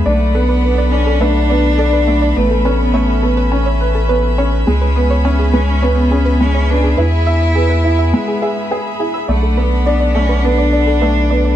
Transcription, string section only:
0.00 11.55 B5 medium
0.06 2.34 D4 medium
0.06 4.63 A4 medium
0.06 2.34 F#5 medium
2.37 4.65 C#4 medium
2.37 9.25 E5 medium
4.67 6.96 C#4 medium
4.67 9.25 G#4 medium
6.97 9.26 B3 medium
9.29 11.55 D4 medium
9.29 11.55 A4 medium
9.29 11.55 F#5 medium

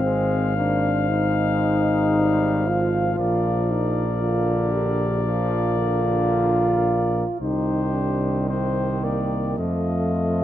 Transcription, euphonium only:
0.00 0.56 C4 medium
0.57 1.10 D4 medium
1.09 2.70 D#4 medium
2.69 3.72 F4 medium
3.70 4.04 D#4 medium
4.21 4.74 F4 medium
4.72 5.26 G4 medium
5.25 7.41 F4 medium
7.41 7.96 D#4 medium
7.94 8.50 D4 medium
8.49 9.05 C4 medium
9.04 9.60 A#3 medium
9.59 10.44 A3 medium

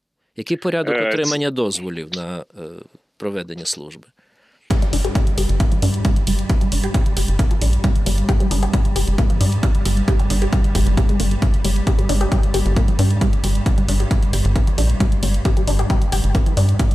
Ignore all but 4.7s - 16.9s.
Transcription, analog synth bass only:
4.93 5.10 G1 loud
5.38 5.46 G1 medium
5.49 5.66 G1 medium
5.82 6.00 G2 loud
6.27 6.44 G1 medium
6.72 6.89 G1 medium
7.17 7.26 G1 medium
7.28 7.45 G1 medium
7.62 7.79 A#1 loud
8.06 8.23 G1 loud
8.51 8.68 G1 loud
8.96 9.05 G1 medium
9.08 9.24 G1 medium
9.41 9.58 G2 loud
9.85 10.03 G1 medium
10.30 10.47 G1 medium
10.75 10.84 G1 medium
10.87 11.03 G1 medium
11.20 11.37 G1 medium
11.64 11.82 G1 loud
12.09 12.26 G1 loud
12.54 12.63 G1 medium
12.66 12.82 G1 medium
12.99 13.16 G2 loud
13.44 13.61 G1 loud
13.88 14.06 G1 medium
14.33 14.42 G1 medium
14.45 14.61 G1 medium
14.78 14.95 A#1 loud
15.23 15.40 G1 loud
15.68 15.85 G1 loud
16.12 16.21 G1 medium
16.24 16.41 G1 medium
16.57 16.74 G2 loud

